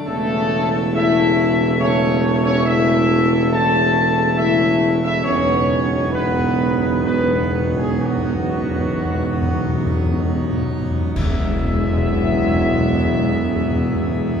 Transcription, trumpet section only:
\new Staff \with { instrumentName = "Trumpet section" } { \time 3/4 \key e \major \tempo 4 = 65 a'4 e''4 cis''8. cis''16 | e''4 a''4 e''8. e''16 | cis''4 b'4 b'8. gis'16 | fis'2~ fis'8 r8 |
e''2. | }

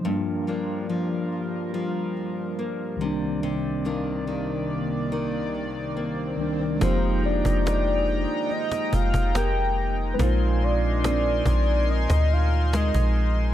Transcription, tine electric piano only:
\new Staff \with { instrumentName = "Tine electric piano" } { \time 4/4 \key f \dorian \tempo 4 = 71 <f g bes d'>2.~ <f g bes d'>8 <c, ees g bes d'>8~ | <c, ees g bes d'>2.~ <c, ees g bes d'>8 <c, ees g bes d'>8 | <aes bes g'>1 | <aes c' ees' f'>1 | }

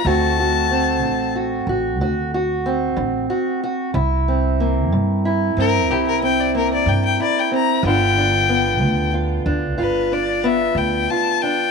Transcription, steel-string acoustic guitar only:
\new Staff \with { instrumentName = "Steel-string acoustic guitar" } { \time 12/8 \key d \dorian \tempo 4. = 62 << { <a c' fis'>8 fis'8 c'4 fis'8 fis'8 fis'8 fis'8 c'4 fis'8 fis'8 | e'8 c'8 bes4 e'8 c'8 e'8 c'8 bes4 e'8 c'8 | <d b d' f'>8 d'8 b4 f'8 d'8 f'8 d'8 b4 f'8 d'8 | } \\ { d4 r8 d4 r8 d4 r8 d4 r8 | c4 r8 c4 r8 c4 r8 c4 r8 | g,4 r8 g,4 r8 g,4 r8 g,4 r8 | } >> }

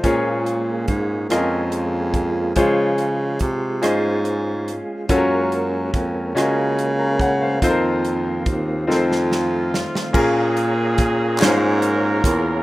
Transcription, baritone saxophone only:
\new Staff \with { instrumentName = "Baritone saxophone" } { \clef bass \time 6/8 \key bes \minor \tempo 4. = 48 bes,4 aes,8 f,4. | des4 c8 aes,4 r8 | ges,4 f,8 des4. | f,4 ees,8 f,4 r8 |
bes,4. aes,4 e,8 | }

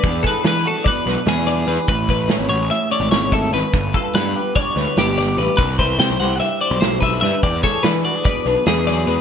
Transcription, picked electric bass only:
\new Staff \with { instrumentName = "Picked electric bass" } { \clef bass \time 9/8 \key e \mixolydian \tempo 4. = 97 e,8 r8 e8 r4 b,,16 r16 e,4 e,16 r16 | a,,4 a,16 gis,,16 a,,8 r8. gis,,16 gis,,4 gis,,16 r16 | g,,8 r8 g,8 r4 d,16 r16 g,,4 a,,16 r16 | c,4 c16 b,,16 c,8 r8. b,,16 b,,4 g,16 r16 |
e,8 r8 e8 r4 b,,16 r16 e,4 e,16 r16 | }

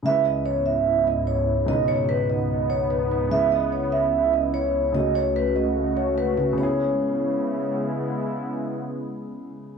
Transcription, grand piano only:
\new Staff \with { instrumentName = "Grand piano" } { \time 4/4 \key cis \minor \tempo 4 = 147 <cis gis e' b'>1 | <cis, b, gis dis' b'>1 | <cis gis e' b'>1 | <cis a fis' a'>2.~ <cis a fis' a'>8 <cis a fis' a'>8 |
<cis b e' gis'>1~ | <cis b e' gis'>1 | }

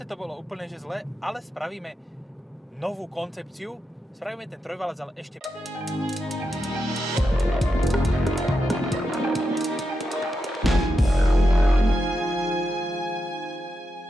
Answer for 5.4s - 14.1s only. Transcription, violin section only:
\new Staff \with { instrumentName = "Violin section" } { \time 4/4 \key f \minor \tempo 4 = 138 ees''16 aes'16 aes'16 g''16 aes'16 aes'16 r16 ees'16 ees'16 g''16 ees'16 ees'16 g''16 ees'16 ees'16 ees'16 | c''16 f'16 f'16 ees''16 f'16 f'16 r16 f'16 f'16 ees''16 f'16 f'16 ees''16 f'16 f'16 f'16 | ees''16 ees'16 ees'16 g''16 ees'16 ees'16 r16 ees'16 ees'16 g''16 ees'16 ees'16 g''16 ees'16 ees'16 ees'16 | aes''16 r8 aes''2.~ aes''16~ |
aes''1 | }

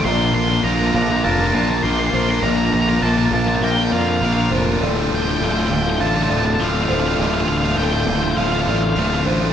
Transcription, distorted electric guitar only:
\new Staff \with { instrumentName = "Distorted electric guitar" } { \time 4/4 \key d \minor \tempo 4 = 101 <bes, f bes d' f' bes'>8. <bes d' f' bes'>16 <bes, f bes d' f' bes'>8 <bes d' f' bes'>8 <bes d' f' bes'>16 <bes d' f' bes'>8. <bes, f bes d' f' bes'>8 <bes d' f' bes'>16 <bes d' f' bes'>16 | <bes, f bes d' f' bes'>8. <bes d' f' bes'>16 <bes, f bes d' f' bes'>8 <bes d' f' bes'>8 <bes d' f' bes'>16 <bes d' f' bes'>8. <bes, f bes d' f' bes'>8 <bes d' f' bes'>16 <bes d' f' bes'>16 | <d, a, d a f'>8. <d a f'>16 <d, a, d a f'>8 <a, d a f'>8 <a, d a f'>16 <d a f'>8. <d, a, d a f'>8 <a, d a f'>16 <d a f'>16 | <d, a, d a f'>8. <d a f'>16 <d, a, d a f'>8 <a, d a f'>8 <a, d a f'>16 <d a f'>8. <d, a, d a f'>8 <a, d a f'>16 <d a f'>16 | }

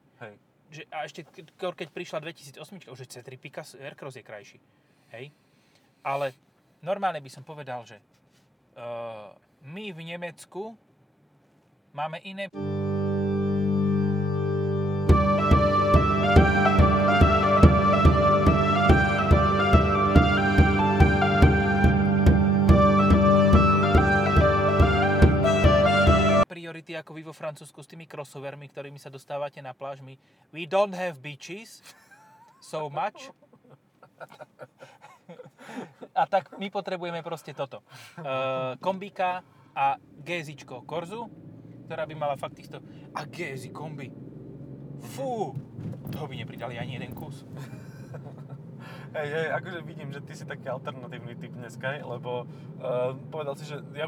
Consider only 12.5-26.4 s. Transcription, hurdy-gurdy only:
\new Staff \with { instrumentName = "Hurdy-gurdy" } { \time 3/4 \key d \minor \tempo 4 = 142 r2. | r2. | \tuplet 3/2 { d''4 e''8 } d''4 \tuplet 3/2 { e''4 f''8 } | \tuplet 3/2 { g''4 e''8 d''4 f''8 e''8. d''8 e''16 } |
\tuplet 3/2 { d''4 e''8 } d''4 \tuplet 3/2 { e''4 f''8 } | \tuplet 3/2 { g''4 e''8 d''4 f''8 } e''8 d''8 | f''8 g''4 a''8 g''8 f''8 | g''4 r2 |
\tuplet 3/2 { d''4 e''8 } d''4 \tuplet 3/2 { e''4 f''8 } | \tuplet 3/2 { g''4 e''8 d''4 e''8 } f''8 g''8 | r8 e''8 d''8 f''8 e''8 d''8 | }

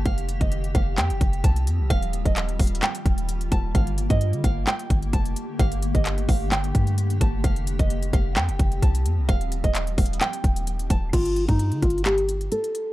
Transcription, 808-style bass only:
\new Staff \with { instrumentName = "808-style bass" } { \clef bass \time 4/4 \key g \minor \tempo 4 = 130 r8. f,,8. f,,8 f,16 f,,16 f,,8 c,8 f,16 c,16 | ees,,8. ees,,8. ees,,8 r8 ees,,4 ees,,8 | g,,8. g,8 d16 g,,8 r8 g,,8 f,,8 r8 | g,,8. g,,8. g,,4 g,4 g,,8 |
f,,8. f,,8. f,,8 f,16 f,,16 f,,8 c,8 f,16 c,16 | ees,,8. ees,,8. ees,,8 r8 ees,,4 ees,,8 | g,,8. g,8 d16 g,,4. r4 | }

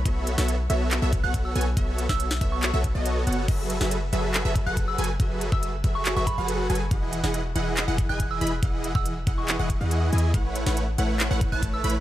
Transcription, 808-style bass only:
\new Staff \with { instrumentName = "808-style bass" } { \clef bass \time 4/4 \key fis \dorian \tempo 4 = 140 b,,8. b,,8. b,,8. b,,8 b,,8. b,,8 | b,,8. b,,8. b,,8. b,,8 b,,8. fis,,8 | fis,,8. fis,,8. fis,,8. fis,,8 fis,,8. fis,,8 | fis,,8. fis,,8. fis,,8. fis,,8 fis,,8. fis,,8 |
e,,8. e,,8. e,,8. e,,8 e,,8. e,,8 | e,,8. e,,8. e,,8. e,,8 e,8. e,8 | a,,8. a,,8. a,,8. a,,8 a,,8. a,,8 | }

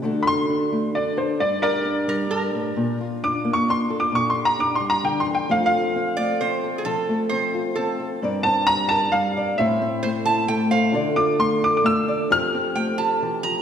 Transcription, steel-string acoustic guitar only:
\new Staff \with { instrumentName = "Steel-string acoustic guitar" } { \time 3/4 \key g \dorian \tempo 4 = 132 << { <a d' fis' a'>8 fis'8 d'4 d'8 a'8 | r8 g'8 d'2 | r8 f'8 d'4 d'8 a'8 | r8 g'8 d'2 |
<a c' f' a'>8 f'8 c'4 c'8 a'8 | a'4 c'8 f'8 c'8 f'8 | <c' bes' d''>8 c'4 bes'4 d''8 | <c' e' c''>8 c'4 e'4 c''8 |
<f' a' d''>8 f'4 a'4 d''8 | <c' g' a'>8 c'4 g'4. | } \\ { d4. a4. | g,4. g8 g,8 a,8 | bes,4. bes4. | bes,4. g8 d8 e8 |
f4. a4. | f8 a2~ a8 | g,4 g4 g4 | a,4 a4 a4 |
d4 a4 a4 | f4 a4 e8 f8 | } >> }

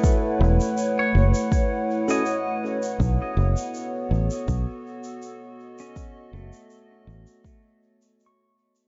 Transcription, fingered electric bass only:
\new Staff \with { instrumentName = "Fingered electric bass" } { \clef bass \time 4/4 \key b \mixolydian \tempo 4 = 81 r8 e,,8 r8 fis,,8 r2 | b,,8 fis,,8 r8 a,,8 b,,8 r4. | r8 fis,,8 r8 a,,8 r2 | }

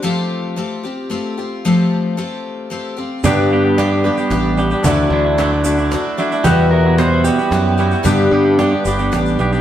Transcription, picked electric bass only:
\new Staff \with { instrumentName = "Picked electric bass" } { \clef bass \time 3/4 \key g \major \tempo 4 = 112 r2. | r2. | g,2 a,,4 | d,8 d,2 r8 |
e,2 fis,4 | g,8 g,4 g,,8 a,,8 b,,8 | }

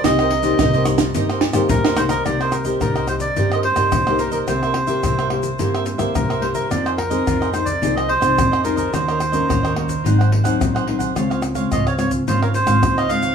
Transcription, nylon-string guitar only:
\new Staff \with { instrumentName = "Nylon-string guitar" } { \time 4/4 \key c \minor \tempo 4 = 108 << { <bes ees' g'>8 r16 <bes ees' g'>8. <bes ees' g'>8 <bes ees' g'>8 r16 <bes ees' g'>8. <bes ees' g'>16 r16 | <bes ees' g'>8. <bes ees' g'>8. <bes ees' g'>16 r16 <bes ees' g'>8 r16 <bes ees' g'>8 <bes ees' g'>8. | <bes e' g'>8 r16 <bes e' g'>8. <bes e' g'>16 r16 <bes e' g'>8. <bes e' g'>8. <bes e' g'>8 | <c' ees' aes'>8 r16 <c' ees' aes'>8. <c' ees' aes'>16 r16 <c' ees' aes'>8 r16 <c' ees' aes'>8. <c' ees' aes'>8 |
<bes des' ges'>8 r16 <bes des' ges'>8. <bes des' ges'>16 r16 <ges c' ees'>8. <ges c' ees'>8. <ges c' ees'>8 | <aes c' f'>8. <aes c' f'>8. <aes c' f'>8 <aes c' f'>8 r16 <aes c' f'>8. <aes c' f'>8 | } \\ { c4 g,4 c4 g,4 | c4 g,4 c4 g,4 | c4 g,4 c4 g,4 | f4 c4 f4 c4 |
ees4 bes,4 aes,4 ees4 | des4 aes,4 des4 aes,4 | } >> }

